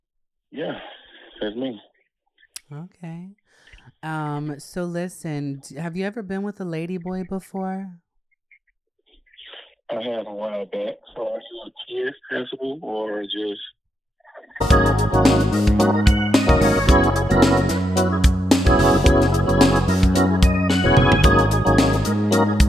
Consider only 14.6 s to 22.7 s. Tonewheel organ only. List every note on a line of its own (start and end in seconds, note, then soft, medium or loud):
14.71 14.92 F#3 loud
14.71 14.92 A#3 medium
14.71 14.92 C#4 medium
14.71 14.92 D#4 medium
14.71 14.93 G#4 loud
14.97 15.04 D#4 soft
14.97 15.05 G#4 soft
15.12 15.43 F#3 medium
15.12 15.43 A#3 medium
15.12 15.43 C#4 medium
15.12 15.43 D#4 medium
15.12 15.44 F#4 medium
15.52 15.59 D#4 soft
15.52 15.60 A#4 soft
15.79 15.90 F#3 medium
15.79 15.91 A#3 medium
15.79 15.91 C#4 medium
15.79 15.91 D#4 medium
15.79 15.91 F#4 medium
15.94 16.00 D#4 soft
15.94 16.00 A#4 soft
16.06 16.31 F#5 medium
16.33 16.59 D#5 medium
16.46 16.78 F#3 medium
16.46 16.78 A#3 medium
16.46 16.79 C#4 medium
16.46 16.79 D#4 medium
16.46 16.79 A#4 medium
16.61 16.86 C#5 medium
16.87 17.09 F#3 loud
16.87 17.09 B3 medium
16.87 17.10 C#4 medium
16.87 17.10 E4 medium
16.87 17.10 G#4 loud
17.14 17.22 E4 soft
17.14 17.23 G#4 soft
17.29 17.61 F#3 medium
17.29 17.61 B3 medium
17.29 17.61 C#4 medium
17.29 17.61 E4 medium
17.29 17.62 A#4 medium
17.68 17.76 E4 soft
17.68 17.78 B4 soft
17.96 18.08 F#3 medium
17.96 18.08 B3 medium
17.96 18.09 C#4 medium
17.96 18.09 E4 medium
17.96 18.09 F#4 medium
18.10 18.17 E4 soft
18.10 18.18 G#4 soft
18.65 18.97 F#3 medium
18.65 18.97 B3 medium
18.65 18.97 C#4 medium
18.65 18.97 E4 medium
18.65 18.97 G#4 medium
19.04 19.26 F#3 medium
19.04 19.27 B3 medium
19.04 19.27 C#4 medium
19.04 19.27 E4 loud
19.04 19.27 G#4 loud
19.32 19.40 E4 soft
19.32 19.41 G#4 soft
19.47 19.78 F#3 medium
19.47 19.79 B3 medium
19.47 19.79 C#4 medium
19.47 19.79 E4 medium
19.47 19.79 G#4 medium
19.87 19.94 E4 soft
19.87 19.95 A#4 soft
20.14 20.26 F#3 medium
20.14 20.26 B3 medium
20.14 20.26 C#4 medium
20.14 20.26 E4 medium
20.14 20.27 A#4 medium
20.29 20.35 E4 soft
20.29 20.36 G#4 soft
20.43 20.68 D#5 medium
20.69 20.95 F#5 medium
20.84 21.15 F#3 medium
20.84 21.15 B3 medium
20.84 21.15 C#4 medium
20.84 21.15 E4 medium
20.84 21.16 G#4 medium
20.96 21.22 G#5 medium
21.24 21.45 F#3 loud
21.24 21.45 A#3 loud
21.24 21.45 C#4 medium
21.24 21.46 D#4 medium
21.24 21.46 G#4 loud
21.51 21.58 D#4 soft
21.51 21.59 G#4 soft
21.65 21.96 F#3 medium
21.65 21.96 A#3 medium
21.65 21.96 C#4 medium
21.65 21.97 D#4 medium
21.65 21.97 G#4 medium
22.04 22.12 D#4 soft
22.04 22.13 A#4 soft
22.31 22.43 F#3 medium
22.31 22.43 A#3 medium
22.31 22.43 C#4 medium
22.31 22.44 D#4 medium
22.31 22.44 A#4 medium
22.47 22.53 D#4 soft
22.47 22.54 G#4 soft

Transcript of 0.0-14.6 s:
Yeah, that's me. Okay. Um. So listen, have you ever been with a lady boy before? I had a while back. So are you a kid principal or just